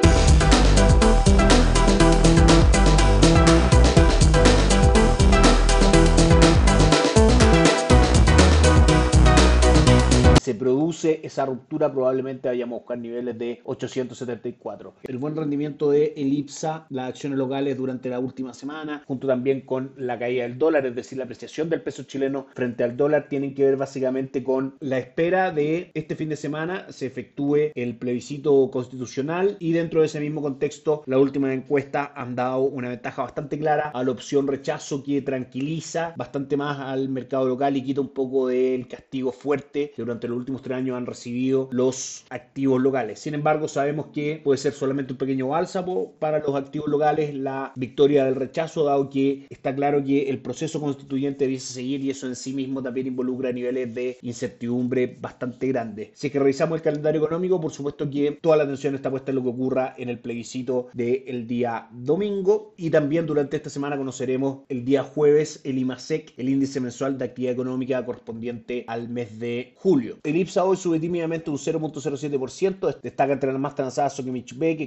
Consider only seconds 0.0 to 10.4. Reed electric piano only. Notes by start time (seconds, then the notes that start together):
0.03 E3
0.28 D#3
0.52 B3
0.77 G3
1.02 A3
1.26 G3
1.51 B3
1.88 G3
2.00 E3
2.25 E3
2.49 E3
2.74 G3
2.86 D#3
3.23 E3
3.47 E3
3.96 E3
4.21 D#3
4.46 B3
4.71 G3
4.95 A3
5.19 G3
5.44 B3
5.81 G3
5.93 E3
6.18 E3
6.43 E3
6.67 G3
6.79 D#3
7.16 A3
7.29 B3
7.41 A3
7.53 E3
7.90 B2
8.15 A2
8.39 F#3
8.64 D#3
8.88 D#3
9.13 D#3
9.37 F#3
9.75 D#3
9.87 B2
10.12 B2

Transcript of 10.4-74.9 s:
se produce esa ruptura probablemente vayamos a buscar niveles de 874. El buen rendimiento de Elipsa, las acciones locales durante la última semana, junto también con la caída del dólar, es decir, la apreciación del peso chileno frente al dólar, tienen que ver básicamente con la espera de este fin de semana se efectúe el plebiscito constitucional y dentro de ese mismo contexto, la última encuesta han dado una ventaja bastante clara a la opción rechazo que tranquiliza bastante más al mercado local y quita un poco del castigo fuerte que durante los últimos tres años han recibido los activos locales. Sin embargo, sabemos que puede ser solamente un pequeño bálsamo para los activos locales la victoria del rechazo, dado que está claro que el proceso constituyente debiese seguir y eso en sí mismo también involucra niveles de incertidumbre bastante grandes. Si es que revisamos el calendario económico, por supuesto que toda la atención está puesta en lo que ocurra en el plebiscito del día domingo y también durante esta semana conoceremos el día jueves el IMASEC, el índice mensual de actividad económica correspondiente al mes de julio. El IPSA hoy sube tímidamente un 0.07%, destaca entre las más transadas Sokimich B que